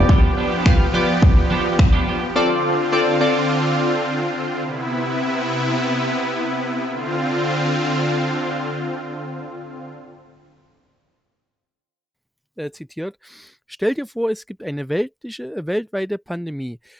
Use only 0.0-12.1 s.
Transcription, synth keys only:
0.00 0.49 B3 medium
0.00 0.49 F4 medium
0.00 0.49 G4 medium
0.00 0.49 D5 loud
0.66 0.86 B3 medium
0.66 0.86 F4 medium
0.66 0.86 G4 medium
0.66 0.86 F5 medium
0.94 1.75 B3 medium
0.94 1.75 F4 medium
0.94 1.76 G4 medium
0.94 1.76 D5 medium
2.36 2.76 C4 medium
2.36 2.76 F4 medium
2.36 2.76 A4 medium
2.36 2.77 D5 medium
2.92 3.12 C4 medium
2.92 3.13 F4 medium
2.92 3.13 A4 medium
2.92 3.13 D5 medium
3.20 4.02 C4 medium
3.20 4.02 F4 medium
3.20 4.02 A4 medium
3.20 4.02 D5 medium

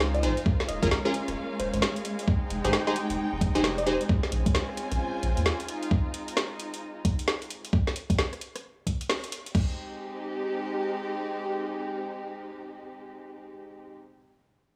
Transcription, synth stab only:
0.00 0.21 D#4 loud
0.00 0.21 F4 medium
0.00 0.21 G#4 medium
0.00 0.21 C5 loud
0.23 0.32 D#4 medium
0.23 0.32 F4 medium
0.23 0.32 G#4 medium
0.23 0.32 C5 medium
0.82 0.88 C#4 loud
0.82 0.88 F4 loud
0.82 0.88 G#4 loud
0.82 0.88 A#4 loud
1.05 1.14 C#4 medium
1.05 1.14 F4 medium
1.05 1.14 G#4 medium
1.05 1.14 A#4 loud
2.64 2.84 D#4 medium
2.64 2.84 G4 medium
2.64 2.84 G#4 medium
2.64 2.84 C5 medium
2.87 2.96 D#4 medium
2.87 2.96 G4 medium
2.87 2.96 G#4 medium
2.87 2.95 C5 loud
3.55 3.85 D#4 medium
3.55 3.84 G4 medium
3.55 3.84 G#4 medium
3.55 3.85 C5 loud
3.86 3.95 D#4 medium
3.86 3.95 G4 medium
3.86 3.95 G#4 medium
3.86 3.95 C5 loud

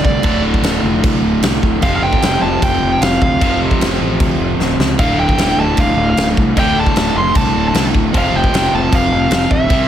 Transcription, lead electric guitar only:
0.05 0.41 D5 medium
1.83 1.95 F5 loud
1.96 2.03 F5 medium
2.03 2.39 G5 loud
2.42 2.64 A5 loud
2.64 2.91 G5 loud
2.92 3.01 G5 medium
3.01 3.21 F5 medium
3.22 3.58 F5 medium
4.99 5.19 F5 medium
5.19 5.60 G5 loud
5.60 5.79 A5 loud
5.80 6.09 F5 loud
6.10 6.27 F5 medium
6.59 6.78 G5 loud
6.80 7.17 A5 loud
7.18 7.36 C6 loud
7.36 7.66 A5 loud
7.68 7.85 A5 loud
8.18 8.36 F5 loud
8.36 8.74 G5 loud
8.75 8.94 A5 loud
8.95 9.52 F5 loud
9.52 9.87 E5 medium

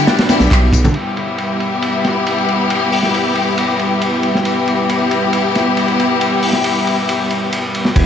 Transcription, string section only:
0.00 0.27 B3 medium
0.00 0.26 E4 medium
0.00 0.27 G4 medium
0.29 0.43 B3 medium
0.29 0.43 E4 medium
0.29 0.43 G4 medium
0.95 4.43 B3 medium
0.95 4.43 E4 medium
0.95 4.43 G4 medium
4.45 7.93 B3 medium
4.45 7.93 E4 medium
4.45 7.93 G4 medium

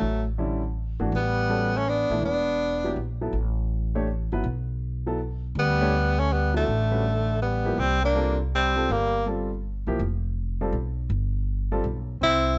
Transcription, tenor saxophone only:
0.00 0.26 A3 medium
1.16 1.79 B3 medium
1.78 1.90 C#4 medium
1.89 2.24 D4 loud
2.25 2.94 D4 medium
5.59 6.21 B3 loud
6.20 6.34 C#4 medium
6.33 6.56 B3 medium
6.56 7.38 A3 medium
7.42 7.81 B3 medium
7.80 8.03 C4 loud
8.05 8.38 D4 medium
8.55 8.93 C4 medium
8.92 9.27 A#3 medium
12.23 12.57 E4 loud

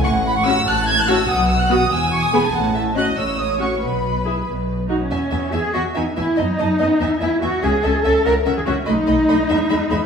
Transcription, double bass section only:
0.04 0.56 A1 medium
0.67 1.18 A1 medium
1.29 1.81 B1 medium
1.91 2.43 E1 medium
2.53 3.06 A1 medium
3.17 3.70 A1 medium
3.81 4.35 B1 medium
4.46 5.00 B1 soft
5.11 5.19 E2 medium
5.32 5.40 E2 medium
5.53 5.61 E2 medium
5.74 5.82 E2 medium
5.96 6.04 E2 medium
6.17 6.25 E2 medium
6.38 6.46 F#2 medium
6.59 6.67 F#2 medium
6.80 6.88 F#2 medium
7.01 7.09 E2 medium
7.22 7.30 E2 medium
7.43 7.51 E2 medium
7.64 7.72 C#2 medium
7.85 7.93 C#2 medium
8.05 8.13 C#2 medium
8.26 8.34 C#2 medium
8.47 8.55 C#2 medium
8.67 8.75 C#2 medium
8.87 8.95 B1 medium
9.08 9.16 B1 medium
9.29 9.37 B1 medium
9.50 9.58 E2 medium
9.71 9.79 E2 medium
9.91 9.99 E2 medium

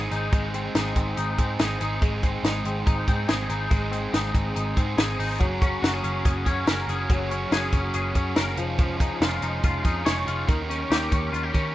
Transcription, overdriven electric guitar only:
0.00 0.11 G#3 soft
0.00 0.12 C4 medium
0.00 0.11 D#4 medium
0.00 0.10 G#4 medium
0.11 0.32 G#3 soft
0.11 0.33 C4 soft
0.11 0.33 D#4 medium
0.11 0.32 G#4 soft
0.33 0.54 G#2 medium
0.33 0.54 D#3 medium
0.33 0.54 G#3 medium
0.33 0.54 C4 medium
0.33 0.54 D#4 medium
0.33 0.53 G#4 medium
0.54 0.74 G#3 soft
0.54 0.75 C4 medium
0.54 0.76 D#4 soft
0.54 0.75 G#4 medium
0.75 1.40 G#3 medium
0.75 1.39 C4 medium
0.75 1.38 D#4 medium
0.75 1.38 G#4 medium
1.38 1.58 G#3 soft
1.38 1.59 C4 soft
1.38 1.60 D#4 medium
1.38 1.59 G#4 medium
1.59 1.80 G#3 medium
1.59 1.81 C4 medium
1.59 1.80 D#4 medium
1.59 1.79 G#4 medium
1.80 2.01 G#3 soft
1.80 2.01 C4 soft
1.80 2.02 D#4 medium
1.80 2.01 G#4 medium
2.01 2.23 G#2 medium
2.01 2.23 D#3 medium
2.01 2.23 G#3 medium
2.01 2.23 C4 medium
2.01 2.23 D#4 medium
2.01 2.22 G#4 medium
2.23 2.43 G#3 soft
2.23 2.44 C4 soft
2.23 2.45 D#4 medium
2.23 2.44 G#4 medium
2.44 3.09 G#3 medium
2.44 3.07 C4 medium
2.44 3.07 D#4 medium
2.44 3.06 G#4 medium
3.07 3.27 G#3 soft
3.07 3.28 C4 medium
3.07 3.29 D#4 soft
3.07 3.28 G#4 medium
3.28 3.50 G#3 medium
3.28 3.50 C4 medium
3.28 3.50 D#4 medium
3.28 3.48 G#4 medium
3.50 3.72 G#3 soft
3.50 3.72 C4 soft
3.50 3.72 D#4 soft
3.50 3.71 G#4 medium
3.72 3.93 G#2 medium
3.72 3.93 D#3 medium
3.72 3.93 G#3 medium
3.72 3.93 C4 medium
3.72 3.92 D#4 medium
3.72 3.91 G#4 medium
3.92 4.12 G#3 soft
3.92 4.13 C4 soft
3.92 4.14 D#4 soft
3.92 4.13 G#4 medium
4.13 4.79 G#3 medium
4.13 4.77 C4 medium
4.13 4.76 D#4 medium
4.13 4.75 G#4 medium
4.76 4.96 G#3 soft
4.76 4.97 C4 soft
4.76 4.98 D#4 soft
4.76 4.98 G#4 medium
4.98 5.19 G#3 soft
4.98 5.19 C4 medium
4.98 5.18 D#4 medium
4.98 5.16 G#4 medium
5.18 5.40 G#3 soft
5.18 5.40 C4 soft
5.18 5.40 D#4 soft
5.18 5.40 G#4 medium
5.40 5.61 F#3 medium
5.40 5.61 A#3 medium
5.40 5.62 C#4 medium
5.40 5.61 F#4 medium
5.40 5.59 G#4 medium
5.60 5.81 C#4 soft
5.60 5.82 F#4 medium
5.60 5.82 G#4 medium
5.81 6.45 A#3 medium
5.81 6.48 C#4 medium
5.81 6.46 F#4 medium
5.81 6.45 G#4 medium
6.45 6.66 C#4 medium
6.45 6.67 F#4 soft
6.45 6.67 G#4 medium
6.65 6.88 A#3 medium
6.65 6.88 C#4 medium
6.65 6.88 F#4 medium
6.65 6.86 G#4 medium
6.87 7.08 C#4 soft
6.87 7.09 F#4 soft
6.87 7.09 G#4 soft
7.09 7.30 F#3 medium
7.09 7.31 A#3 medium
7.09 7.31 C#4 medium
7.09 7.30 F#4 medium
7.09 7.28 G#4 medium
7.29 7.50 C#4 soft
7.29 7.51 F#4 soft
7.29 7.51 G#4 medium
7.50 8.15 A#3 medium
7.50 8.17 C#4 medium
7.50 8.15 F#4 medium
7.50 8.14 G#4 medium
8.14 8.35 C#4 soft
8.14 8.37 F#4 soft
8.14 8.36 G#4 medium
8.35 8.57 A#3 medium
8.35 8.58 C#4 medium
8.35 8.58 F#4 medium
8.35 8.55 G#4 medium
8.57 8.78 C#4 soft
8.57 8.78 D#4 soft
8.57 8.78 G#4 medium
8.78 9.00 F3 medium
8.78 9.00 G#3 medium
8.78 9.00 C#4 medium
8.78 9.00 D#4 medium
8.78 8.98 G#4 medium
8.99 9.20 C#4 soft
8.99 9.22 D#4 medium
8.99 9.21 G#4 medium
9.20 9.84 G#3 medium
9.20 9.87 C#4 medium
9.20 9.85 D#4 medium
9.20 9.83 G#4 medium
9.84 10.05 C#4 soft
9.84 10.06 D#4 soft
9.84 10.05 G#4 medium
10.05 10.27 G#3 medium
10.05 10.27 C#4 medium
10.05 10.26 D#4 medium
10.05 10.25 G#4 medium
10.26 10.47 C#4 soft
10.26 10.48 D#4 soft
10.26 10.48 G#4 medium
10.47 10.69 D#3 medium
10.47 10.69 A#3 medium
10.47 10.70 C#4 medium
10.47 10.70 G4 medium
10.47 10.68 A#4 medium
10.69 10.91 C#4 soft
10.69 10.92 G4 medium
10.69 10.91 A#4 medium
10.91 11.74 A#3 medium
10.91 11.55 C#4 medium
10.91 11.54 G4 medium
10.91 11.53 A#4 medium
11.53 11.74 C#4 soft
11.53 11.74 G4 soft
11.53 11.74 A#4 medium

